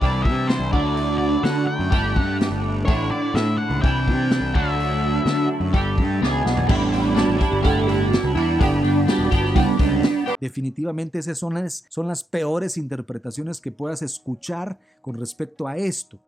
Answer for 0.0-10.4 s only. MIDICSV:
0, 0, Header, 1, 6, 480
1, 0, Start_track
1, 0, Tempo, 477707
1, 967, Time_signature, 4, 2, 24, 8
1, 10403, End_track
2, 0, Start_track
2, 0, Title_t, "Lead electric guitar"
2, 0, Program_c, 0, 29
2, 0, Note_on_c, 0, 74, 95
2, 221, Note_on_c, 0, 76, 79
2, 246, Note_off_c, 0, 74, 0
2, 476, Note_on_c, 0, 72, 71
2, 482, Note_off_c, 0, 76, 0
2, 705, Note_off_c, 0, 72, 0
2, 730, Note_on_c, 0, 74, 76
2, 1176, Note_off_c, 0, 74, 0
2, 1188, Note_on_c, 0, 74, 84
2, 1440, Note_on_c, 0, 78, 84
2, 1445, Note_off_c, 0, 74, 0
2, 1675, Note_off_c, 0, 78, 0
2, 1679, Note_on_c, 0, 79, 84
2, 2161, Note_off_c, 0, 79, 0
2, 2161, Note_on_c, 0, 78, 84
2, 2363, Note_off_c, 0, 78, 0
2, 2867, Note_on_c, 0, 73, 83
2, 3123, Note_off_c, 0, 73, 0
2, 3127, Note_on_c, 0, 74, 85
2, 3365, Note_on_c, 0, 76, 82
2, 3375, Note_off_c, 0, 74, 0
2, 3592, Note_off_c, 0, 76, 0
2, 3596, Note_on_c, 0, 78, 105
2, 3834, Note_off_c, 0, 78, 0
2, 3838, Note_on_c, 0, 79, 107
2, 4573, Note_off_c, 0, 79, 0
2, 4577, Note_on_c, 0, 76, 80
2, 5495, Note_off_c, 0, 76, 0
2, 10403, End_track
3, 0, Start_track
3, 0, Title_t, "Tonewheel organ"
3, 0, Program_c, 1, 16
3, 6710, Note_on_c, 1, 55, 46
3, 6714, Note_on_c, 1, 59, 43
3, 6728, Note_on_c, 1, 62, 56
3, 7210, Note_on_c, 1, 66, 89
3, 7405, Note_off_c, 1, 55, 0
3, 7407, Note_off_c, 1, 59, 0
3, 7414, Note_off_c, 1, 62, 0
3, 7451, Note_on_c, 1, 67, 86
3, 7459, Note_off_c, 1, 66, 0
3, 7671, Note_on_c, 1, 69, 104
3, 7699, Note_off_c, 1, 67, 0
3, 7908, Note_on_c, 1, 67, 99
3, 7930, Note_off_c, 1, 69, 0
3, 8136, Note_on_c, 1, 66, 88
3, 8143, Note_off_c, 1, 67, 0
3, 8376, Note_off_c, 1, 66, 0
3, 8382, Note_on_c, 1, 64, 83
3, 8638, Note_on_c, 1, 55, 49
3, 8642, Note_on_c, 1, 59, 47
3, 8658, Note_on_c, 1, 62, 53
3, 8842, Note_off_c, 1, 64, 0
3, 9141, Note_on_c, 1, 66, 72
3, 9328, Note_off_c, 1, 55, 0
3, 9330, Note_off_c, 1, 59, 0
3, 9339, Note_off_c, 1, 62, 0
3, 9590, Note_on_c, 1, 62, 50
3, 9596, Note_on_c, 1, 55, 47
3, 9596, Note_on_c, 1, 59, 45
3, 9604, Note_on_c, 1, 64, 88
3, 9630, Note_off_c, 1, 66, 0
3, 9714, Note_off_c, 1, 64, 0
3, 9815, Note_off_c, 1, 62, 0
3, 9819, Note_off_c, 1, 55, 0
3, 9819, Note_off_c, 1, 59, 0
3, 9839, Note_on_c, 1, 62, 87
3, 10290, Note_off_c, 1, 62, 0
3, 10321, Note_on_c, 1, 71, 108
3, 10403, Note_off_c, 1, 71, 0
3, 10403, End_track
4, 0, Start_track
4, 0, Title_t, "Clean electric guitar"
4, 0, Program_c, 2, 27
4, 1, Note_on_c, 2, 48, 82
4, 8, Note_on_c, 2, 52, 89
4, 15, Note_on_c, 2, 55, 94
4, 24, Note_on_c, 2, 62, 88
4, 37, Note_on_c, 2, 64, 89
4, 710, Note_off_c, 2, 48, 0
4, 713, Note_off_c, 2, 52, 0
4, 717, Note_off_c, 2, 55, 0
4, 718, Note_on_c, 2, 50, 86
4, 728, Note_off_c, 2, 64, 0
4, 735, Note_on_c, 2, 54, 95
4, 739, Note_on_c, 2, 57, 86
4, 742, Note_off_c, 2, 62, 0
4, 746, Note_on_c, 2, 62, 90
4, 755, Note_on_c, 2, 64, 88
4, 1909, Note_off_c, 2, 50, 0
4, 1909, Note_off_c, 2, 54, 0
4, 1913, Note_on_c, 2, 55, 81
4, 1917, Note_off_c, 2, 57, 0
4, 1927, Note_off_c, 2, 64, 0
4, 1929, Note_on_c, 2, 57, 87
4, 1937, Note_off_c, 2, 62, 0
4, 1941, Note_on_c, 2, 62, 88
4, 1948, Note_on_c, 2, 67, 93
4, 2867, Note_off_c, 2, 55, 0
4, 2875, Note_off_c, 2, 57, 0
4, 2880, Note_on_c, 2, 45, 81
4, 2884, Note_off_c, 2, 67, 0
4, 2890, Note_on_c, 2, 50, 94
4, 2892, Note_on_c, 2, 57, 93
4, 2900, Note_off_c, 2, 62, 0
4, 2904, Note_on_c, 2, 62, 101
4, 2914, Note_on_c, 2, 64, 96
4, 3831, Note_off_c, 2, 45, 0
4, 3835, Note_on_c, 2, 48, 80
4, 3836, Note_off_c, 2, 50, 0
4, 3837, Note_off_c, 2, 57, 0
4, 3848, Note_off_c, 2, 64, 0
4, 3854, Note_on_c, 2, 52, 88
4, 3862, Note_on_c, 2, 55, 85
4, 3866, Note_off_c, 2, 62, 0
4, 3872, Note_on_c, 2, 62, 95
4, 3873, Note_on_c, 2, 64, 103
4, 4549, Note_off_c, 2, 48, 0
4, 4555, Note_off_c, 2, 52, 0
4, 4556, Note_on_c, 2, 50, 72
4, 4559, Note_on_c, 2, 54, 93
4, 4562, Note_off_c, 2, 55, 0
4, 4566, Note_on_c, 2, 57, 95
4, 4568, Note_off_c, 2, 64, 0
4, 4575, Note_off_c, 2, 62, 0
4, 4579, Note_on_c, 2, 62, 99
4, 4585, Note_on_c, 2, 64, 92
4, 5750, Note_off_c, 2, 50, 0
4, 5752, Note_off_c, 2, 54, 0
4, 5755, Note_off_c, 2, 57, 0
4, 5758, Note_on_c, 2, 55, 84
4, 5762, Note_off_c, 2, 62, 0
4, 5765, Note_off_c, 2, 64, 0
4, 5769, Note_on_c, 2, 57, 92
4, 5784, Note_on_c, 2, 62, 82
4, 5789, Note_on_c, 2, 67, 97
4, 6231, Note_off_c, 2, 55, 0
4, 6237, Note_off_c, 2, 57, 0
4, 6238, Note_on_c, 2, 40, 84
4, 6244, Note_off_c, 2, 62, 0
4, 6247, Note_off_c, 2, 67, 0
4, 6247, Note_on_c, 2, 47, 88
4, 6253, Note_on_c, 2, 52, 82
4, 6254, Note_on_c, 2, 59, 93
4, 6260, Note_on_c, 2, 62, 101
4, 6273, Note_on_c, 2, 68, 101
4, 6698, Note_off_c, 2, 47, 0
4, 6702, Note_on_c, 2, 45, 96
4, 6703, Note_off_c, 2, 52, 0
4, 6707, Note_on_c, 2, 50, 86
4, 6708, Note_off_c, 2, 62, 0
4, 6711, Note_off_c, 2, 40, 0
4, 6714, Note_off_c, 2, 59, 0
4, 6718, Note_on_c, 2, 55, 82
4, 6720, Note_on_c, 2, 62, 102
4, 6724, Note_off_c, 2, 68, 0
4, 6728, Note_on_c, 2, 64, 109
4, 6926, Note_off_c, 2, 64, 0
4, 6938, Note_on_c, 2, 64, 69
4, 6948, Note_off_c, 2, 62, 0
4, 6953, Note_on_c, 2, 62, 63
4, 6965, Note_off_c, 2, 55, 0
4, 6969, Note_on_c, 2, 55, 61
4, 7165, Note_off_c, 2, 50, 0
4, 7177, Note_on_c, 2, 50, 79
4, 7178, Note_off_c, 2, 55, 0
4, 7182, Note_on_c, 2, 55, 89
4, 7193, Note_off_c, 2, 64, 0
4, 7194, Note_off_c, 2, 62, 0
4, 7198, Note_off_c, 2, 45, 0
4, 7198, Note_on_c, 2, 62, 86
4, 7206, Note_on_c, 2, 64, 80
4, 7404, Note_off_c, 2, 64, 0
4, 7416, Note_on_c, 2, 64, 77
4, 7436, Note_off_c, 2, 62, 0
4, 7440, Note_on_c, 2, 62, 69
4, 7446, Note_off_c, 2, 55, 0
4, 7450, Note_on_c, 2, 55, 58
4, 7651, Note_off_c, 2, 50, 0
4, 7652, Note_off_c, 2, 55, 0
4, 7653, Note_on_c, 2, 45, 90
4, 7663, Note_on_c, 2, 50, 92
4, 7664, Note_on_c, 2, 55, 98
4, 7669, Note_off_c, 2, 64, 0
4, 7670, Note_off_c, 2, 62, 0
4, 7674, Note_on_c, 2, 62, 89
4, 7681, Note_on_c, 2, 64, 97
4, 7892, Note_off_c, 2, 64, 0
4, 7904, Note_on_c, 2, 64, 74
4, 7918, Note_off_c, 2, 62, 0
4, 7922, Note_off_c, 2, 55, 0
4, 7922, Note_on_c, 2, 62, 68
4, 7934, Note_on_c, 2, 55, 59
4, 8153, Note_off_c, 2, 45, 0
4, 8158, Note_off_c, 2, 50, 0
4, 8380, Note_off_c, 2, 64, 0
4, 8392, Note_on_c, 2, 64, 74
4, 8404, Note_off_c, 2, 62, 0
4, 8408, Note_on_c, 2, 62, 71
4, 8411, Note_off_c, 2, 55, 0
4, 8423, Note_on_c, 2, 55, 66
4, 8628, Note_off_c, 2, 55, 0
4, 8628, Note_off_c, 2, 64, 0
4, 8628, Note_on_c, 2, 43, 102
4, 8633, Note_on_c, 2, 50, 99
4, 8640, Note_off_c, 2, 62, 0
4, 8640, Note_on_c, 2, 55, 102
4, 8644, Note_on_c, 2, 62, 98
4, 8649, Note_on_c, 2, 59, 104
4, 8660, Note_on_c, 2, 67, 99
4, 8853, Note_off_c, 2, 67, 0
4, 8866, Note_on_c, 2, 67, 70
4, 8873, Note_off_c, 2, 62, 0
4, 8877, Note_on_c, 2, 62, 71
4, 8886, Note_off_c, 2, 59, 0
4, 8887, Note_off_c, 2, 55, 0
4, 8890, Note_on_c, 2, 59, 59
4, 8899, Note_on_c, 2, 55, 53
4, 9098, Note_off_c, 2, 55, 0
4, 9110, Note_on_c, 2, 55, 76
4, 9118, Note_off_c, 2, 59, 0
4, 9120, Note_off_c, 2, 43, 0
4, 9122, Note_off_c, 2, 50, 0
4, 9122, Note_on_c, 2, 59, 77
4, 9131, Note_off_c, 2, 67, 0
4, 9133, Note_off_c, 2, 62, 0
4, 9137, Note_on_c, 2, 62, 76
4, 9143, Note_on_c, 2, 67, 88
4, 9342, Note_off_c, 2, 67, 0
4, 9345, Note_off_c, 2, 62, 0
4, 9354, Note_on_c, 2, 67, 82
4, 9357, Note_on_c, 2, 62, 71
4, 9365, Note_off_c, 2, 59, 0
4, 9369, Note_on_c, 2, 59, 66
4, 9370, Note_off_c, 2, 55, 0
4, 9382, Note_on_c, 2, 55, 62
4, 9589, Note_off_c, 2, 55, 0
4, 9596, Note_on_c, 2, 43, 95
4, 9599, Note_on_c, 2, 50, 90
4, 9601, Note_on_c, 2, 55, 99
4, 9602, Note_off_c, 2, 59, 0
4, 9602, Note_off_c, 2, 62, 0
4, 9606, Note_off_c, 2, 67, 0
4, 9606, Note_on_c, 2, 59, 102
4, 9614, Note_on_c, 2, 62, 108
4, 9618, Note_on_c, 2, 67, 100
4, 9808, Note_off_c, 2, 67, 0
4, 9820, Note_on_c, 2, 67, 66
4, 9829, Note_off_c, 2, 62, 0
4, 9840, Note_off_c, 2, 55, 0
4, 9841, Note_off_c, 2, 59, 0
4, 9841, Note_on_c, 2, 62, 59
4, 9845, Note_on_c, 2, 59, 70
4, 9852, Note_on_c, 2, 55, 60
4, 10083, Note_off_c, 2, 43, 0
4, 10084, Note_off_c, 2, 50, 0
4, 10297, Note_off_c, 2, 67, 0
4, 10307, Note_off_c, 2, 62, 0
4, 10309, Note_on_c, 2, 67, 73
4, 10319, Note_on_c, 2, 62, 70
4, 10323, Note_off_c, 2, 59, 0
4, 10327, Note_off_c, 2, 55, 0
4, 10327, Note_on_c, 2, 59, 68
4, 10339, Note_on_c, 2, 55, 61
4, 10403, Note_off_c, 2, 55, 0
4, 10403, Note_off_c, 2, 59, 0
4, 10403, Note_off_c, 2, 62, 0
4, 10403, Note_off_c, 2, 67, 0
4, 10403, End_track
5, 0, Start_track
5, 0, Title_t, "Picked electric bass"
5, 0, Program_c, 3, 34
5, 12, Note_on_c, 3, 36, 90
5, 251, Note_on_c, 3, 48, 75
5, 266, Note_off_c, 3, 36, 0
5, 566, Note_off_c, 3, 48, 0
5, 596, Note_on_c, 3, 36, 81
5, 706, Note_off_c, 3, 36, 0
5, 735, Note_on_c, 3, 38, 94
5, 1365, Note_off_c, 3, 38, 0
5, 1440, Note_on_c, 3, 50, 78
5, 1654, Note_off_c, 3, 50, 0
5, 1801, Note_on_c, 3, 42, 87
5, 1909, Note_off_c, 3, 42, 0
5, 1931, Note_on_c, 3, 31, 88
5, 2166, Note_on_c, 3, 43, 75
5, 2181, Note_off_c, 3, 31, 0
5, 2484, Note_off_c, 3, 43, 0
5, 2515, Note_on_c, 3, 31, 78
5, 2838, Note_off_c, 3, 31, 0
5, 2897, Note_on_c, 3, 33, 85
5, 3105, Note_off_c, 3, 33, 0
5, 3356, Note_on_c, 3, 45, 91
5, 3573, Note_off_c, 3, 45, 0
5, 3716, Note_on_c, 3, 37, 87
5, 3827, Note_off_c, 3, 37, 0
5, 3851, Note_on_c, 3, 36, 94
5, 4092, Note_on_c, 3, 48, 78
5, 4107, Note_off_c, 3, 36, 0
5, 4408, Note_off_c, 3, 48, 0
5, 4427, Note_on_c, 3, 36, 76
5, 4543, Note_off_c, 3, 36, 0
5, 4571, Note_on_c, 3, 38, 86
5, 5205, Note_off_c, 3, 38, 0
5, 5279, Note_on_c, 3, 50, 82
5, 5496, Note_off_c, 3, 50, 0
5, 5628, Note_on_c, 3, 42, 89
5, 5744, Note_off_c, 3, 42, 0
5, 5766, Note_on_c, 3, 31, 97
5, 6005, Note_on_c, 3, 43, 82
5, 6020, Note_off_c, 3, 31, 0
5, 6219, Note_off_c, 3, 43, 0
5, 6246, Note_on_c, 3, 37, 69
5, 6465, Note_off_c, 3, 37, 0
5, 6479, Note_on_c, 3, 35, 77
5, 6701, Note_off_c, 3, 35, 0
5, 6725, Note_on_c, 3, 33, 98
5, 7256, Note_off_c, 3, 33, 0
5, 7319, Note_on_c, 3, 33, 63
5, 7431, Note_off_c, 3, 33, 0
5, 7550, Note_on_c, 3, 31, 88
5, 8193, Note_off_c, 3, 31, 0
5, 8275, Note_on_c, 3, 37, 79
5, 8388, Note_off_c, 3, 37, 0
5, 8396, Note_on_c, 3, 40, 100
5, 8614, Note_off_c, 3, 40, 0
5, 8647, Note_on_c, 3, 31, 103
5, 8860, Note_off_c, 3, 31, 0
5, 8883, Note_on_c, 3, 31, 77
5, 9098, Note_off_c, 3, 31, 0
5, 9229, Note_on_c, 3, 28, 77
5, 9344, Note_off_c, 3, 28, 0
5, 9360, Note_on_c, 3, 31, 89
5, 9576, Note_off_c, 3, 31, 0
5, 9603, Note_on_c, 3, 37, 88
5, 9712, Note_off_c, 3, 37, 0
5, 9840, Note_on_c, 3, 37, 78
5, 10056, Note_off_c, 3, 37, 0
5, 10403, End_track
6, 0, Start_track
6, 0, Title_t, "Drums"
6, 15, Note_on_c, 9, 36, 88
6, 23, Note_on_c, 9, 46, 38
6, 116, Note_off_c, 9, 36, 0
6, 123, Note_off_c, 9, 46, 0
6, 254, Note_on_c, 9, 36, 79
6, 354, Note_off_c, 9, 36, 0
6, 493, Note_on_c, 9, 46, 42
6, 500, Note_on_c, 9, 38, 106
6, 594, Note_off_c, 9, 46, 0
6, 601, Note_off_c, 9, 38, 0
6, 733, Note_on_c, 9, 36, 82
6, 833, Note_off_c, 9, 36, 0
6, 974, Note_on_c, 9, 46, 47
6, 1074, Note_off_c, 9, 46, 0
6, 1452, Note_on_c, 9, 46, 45
6, 1459, Note_on_c, 9, 38, 82
6, 1553, Note_off_c, 9, 46, 0
6, 1560, Note_off_c, 9, 38, 0
6, 1927, Note_on_c, 9, 46, 47
6, 1931, Note_on_c, 9, 36, 93
6, 2027, Note_off_c, 9, 46, 0
6, 2032, Note_off_c, 9, 36, 0
6, 2173, Note_on_c, 9, 36, 79
6, 2273, Note_off_c, 9, 36, 0
6, 2418, Note_on_c, 9, 46, 51
6, 2425, Note_on_c, 9, 38, 90
6, 2518, Note_off_c, 9, 46, 0
6, 2525, Note_off_c, 9, 38, 0
6, 2891, Note_on_c, 9, 46, 52
6, 2894, Note_on_c, 9, 36, 114
6, 2992, Note_off_c, 9, 46, 0
6, 2995, Note_off_c, 9, 36, 0
6, 3373, Note_on_c, 9, 46, 42
6, 3380, Note_on_c, 9, 38, 98
6, 3474, Note_off_c, 9, 46, 0
6, 3481, Note_off_c, 9, 38, 0
6, 3855, Note_on_c, 9, 36, 102
6, 3858, Note_on_c, 9, 46, 39
6, 3956, Note_off_c, 9, 36, 0
6, 3958, Note_off_c, 9, 46, 0
6, 4095, Note_on_c, 9, 36, 78
6, 4195, Note_off_c, 9, 36, 0
6, 4326, Note_on_c, 9, 46, 46
6, 4334, Note_on_c, 9, 38, 106
6, 4427, Note_off_c, 9, 46, 0
6, 4434, Note_off_c, 9, 38, 0
6, 4572, Note_on_c, 9, 36, 87
6, 4673, Note_off_c, 9, 36, 0
6, 4821, Note_on_c, 9, 46, 49
6, 4922, Note_off_c, 9, 46, 0
6, 5289, Note_on_c, 9, 46, 41
6, 5296, Note_on_c, 9, 38, 84
6, 5389, Note_off_c, 9, 46, 0
6, 5396, Note_off_c, 9, 38, 0
6, 5764, Note_on_c, 9, 46, 39
6, 5767, Note_on_c, 9, 36, 95
6, 5864, Note_off_c, 9, 46, 0
6, 5867, Note_off_c, 9, 36, 0
6, 6007, Note_on_c, 9, 36, 76
6, 6107, Note_off_c, 9, 36, 0
6, 6265, Note_on_c, 9, 38, 54
6, 6365, Note_off_c, 9, 38, 0
6, 6495, Note_on_c, 9, 38, 73
6, 6596, Note_off_c, 9, 38, 0
6, 6600, Note_on_c, 9, 43, 79
6, 6701, Note_off_c, 9, 43, 0
6, 6724, Note_on_c, 9, 49, 103
6, 6727, Note_on_c, 9, 36, 105
6, 6824, Note_off_c, 9, 49, 0
6, 6828, Note_off_c, 9, 36, 0
6, 6967, Note_on_c, 9, 46, 61
6, 7068, Note_off_c, 9, 46, 0
6, 7202, Note_on_c, 9, 46, 63
6, 7209, Note_on_c, 9, 38, 94
6, 7302, Note_off_c, 9, 46, 0
6, 7309, Note_off_c, 9, 38, 0
6, 7439, Note_on_c, 9, 46, 48
6, 7445, Note_on_c, 9, 36, 77
6, 7539, Note_off_c, 9, 46, 0
6, 7545, Note_off_c, 9, 36, 0
6, 7680, Note_on_c, 9, 46, 61
6, 7686, Note_on_c, 9, 36, 85
6, 7780, Note_off_c, 9, 46, 0
6, 7786, Note_off_c, 9, 36, 0
6, 7927, Note_on_c, 9, 46, 60
6, 8027, Note_off_c, 9, 46, 0
6, 8170, Note_on_c, 9, 46, 66
6, 8177, Note_on_c, 9, 38, 102
6, 8271, Note_off_c, 9, 46, 0
6, 8278, Note_off_c, 9, 38, 0
6, 8415, Note_on_c, 9, 46, 52
6, 8515, Note_off_c, 9, 46, 0
6, 8649, Note_on_c, 9, 36, 106
6, 8651, Note_on_c, 9, 46, 76
6, 8749, Note_off_c, 9, 36, 0
6, 8752, Note_off_c, 9, 46, 0
6, 8886, Note_on_c, 9, 46, 62
6, 8986, Note_off_c, 9, 46, 0
6, 9122, Note_on_c, 9, 46, 68
6, 9129, Note_on_c, 9, 38, 90
6, 9223, Note_off_c, 9, 46, 0
6, 9230, Note_off_c, 9, 38, 0
6, 9363, Note_on_c, 9, 46, 59
6, 9365, Note_on_c, 9, 36, 82
6, 9464, Note_off_c, 9, 46, 0
6, 9465, Note_off_c, 9, 36, 0
6, 9496, Note_on_c, 9, 38, 32
6, 9596, Note_off_c, 9, 38, 0
6, 9602, Note_on_c, 9, 46, 73
6, 9604, Note_on_c, 9, 36, 100
6, 9703, Note_off_c, 9, 46, 0
6, 9705, Note_off_c, 9, 36, 0
6, 9836, Note_on_c, 9, 46, 66
6, 9841, Note_on_c, 9, 36, 90
6, 9937, Note_off_c, 9, 46, 0
6, 9941, Note_off_c, 9, 36, 0
6, 10078, Note_on_c, 9, 46, 76
6, 10085, Note_on_c, 9, 38, 102
6, 10179, Note_off_c, 9, 46, 0
6, 10186, Note_off_c, 9, 38, 0
6, 10324, Note_on_c, 9, 46, 54
6, 10403, Note_off_c, 9, 46, 0
6, 10403, End_track
0, 0, End_of_file